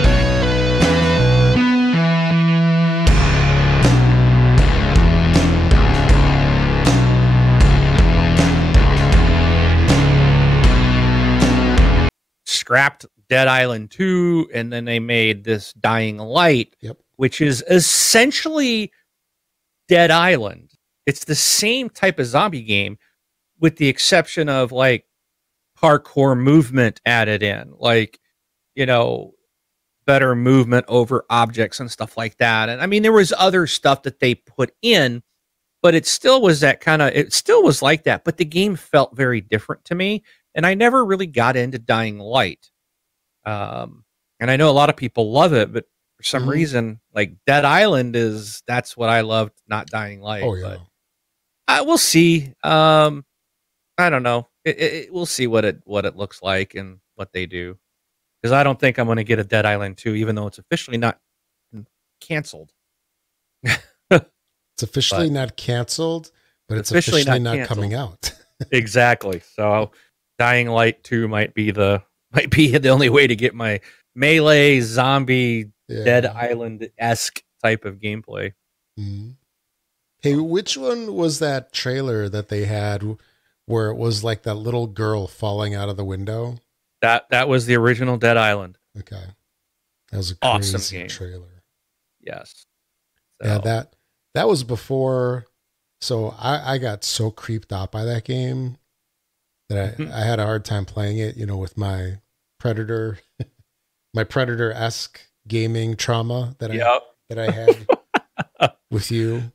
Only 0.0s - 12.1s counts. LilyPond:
<<
  \new Staff \with { instrumentName = "Lead electric guitar" } { \time 4/4 \key e \major \tempo 4 = 79 cis''8 b'4. r2 | r1 | r1 | r1 | }
  \new Staff \with { instrumentName = "Distorted electric guitar" } { \clef bass \time 4/4 \key e \major b,4 e8 b,8 b8 e8 e4 | r1 | r1 | e,4 cis,4 b,4. e,8 | }
  \new Staff \with { instrumentName = "Distorted electric guitar" } { \clef bass \time 4/4 \key e \major b,4 e8 b,8 b8 e8 e4 | cis,4 b,4 cis,8 e,4 cis,8 | cis,4 b,4 cis,8 e,4 cis,8 | e,4 cis,4 b,4. e,8 | }
  \new Staff \with { instrumentName = "Fingered electric bass" } { \clef bass \time 4/4 \key e \major b,,4 e,8 b,,8 r2 | cis,,4 b,,4 cis,,8 e,,4 cis,,8 | cis,,4 b,,4 cis,,8 e,,4 cis,,8 | e,,4 cis,,4 b,,4. e,,8 | }
  \new DrumStaff \with { instrumentName = "Drums" } \drummode { \time 4/4 <hho bd>4 <hho sn>16 sn8. r4 r4 | <cymc bd>4 <cymc sn>4 <cymc bd>8 bd8 <cymc sn>8 bd16 sn16 | <cymc bd>4 <cymc sn>4 <cymc bd>8 bd8 <cymc sn>8 bd16 sn16 | <cymc bd>4 <cymc sn>4 <cymc bd>4 <cymc sn>8 bd8 | }
>>